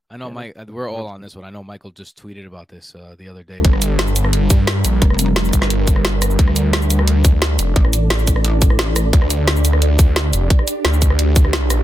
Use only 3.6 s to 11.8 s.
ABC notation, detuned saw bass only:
X:1
M:4/4
L:1/8
Q:1/4=175
K:Dm
V:1 name="Detuned saw bass" clef=bass
G,,,4- G,,, G,,2 B,,, | z3 G,,,4- G,,, | D,,4- D,, D,,2 F,,, | z8 |
D,,4- D,, D,,2 F,,, | z2 D,,6 |]